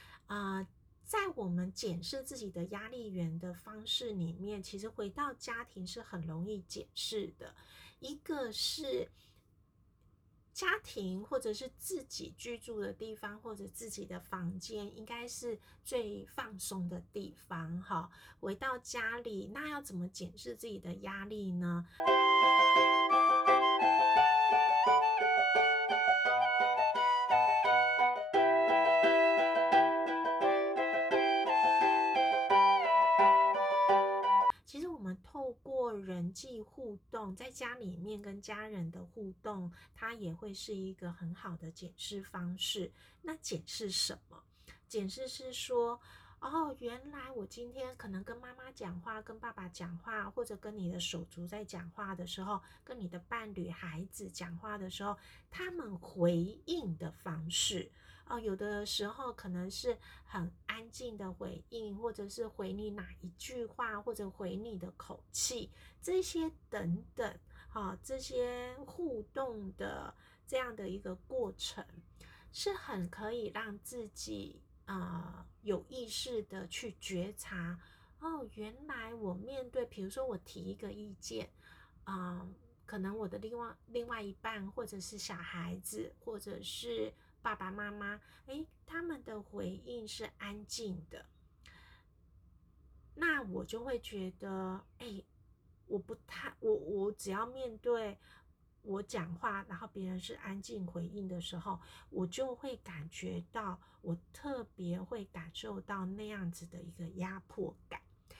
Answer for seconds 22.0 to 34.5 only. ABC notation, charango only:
X:1
M:3/4
L:1/16
Q:1/4=86
K:Clyd
V:1 name="Charango"
[EGceg]2 [Eceg] [Ecg] [EGceg]2 [Eceg] [Ecg] [EGceg]2 [Eceg] [Ecg] | [Adf]2 [Adf] [df] [Adf]2 [Adf] [df] [Adf]2 [Adf] [df] | [B^df]2 [Bdf] [df] [Bdf]2 [Bdf] [df] [Bdf]2 [Bdf] [df] | [EGBeg]2 [EBeg] [EBg] [EGBeg]2 [EBeg] [EBg] [EGBeg]2 [EBeg] [EBg] |
[EGceg]2 [Eceg] [Ecg] [EGceg]2 [Eceg] [Ecg] [EGceg]2 [Eceg] [Ecg] | [GBdgb]2 [Bdgb] [Bdb] [GBdgb]2 [Bdgb] [Bdb] [GBdgb]2 [Bdgb] [Bdb] |]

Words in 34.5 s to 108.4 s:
其实我们透过人际互动，在家里面跟家人的互动，它也会是一个很好的检视方式。那检视什么？检视是说。哦，原来我今天可能跟妈妈讲话，跟爸爸讲话，或者跟你的手足在讲话的时候，跟你的伴侣、孩子讲话的时候，他们回应的方式，哦，有的时候可能是很安静的回应，或者是回你哪一句话，或者回你的口气，这些等等，啊，这些互动的这样的一个过程，是很可以让自己。啊，有意识的去觉察哦，原来我面对，比如说我提一个意见，啊，可能我的另外另外一半，或者是小孩子，或者是爸爸妈妈，诶，他们的回应是安静的，那我就会觉得，哎，我不太，我我只要面对。我讲话，然后别人是安静回应的时候，我就会感觉到，我特别会感受到那样子的一个压迫感。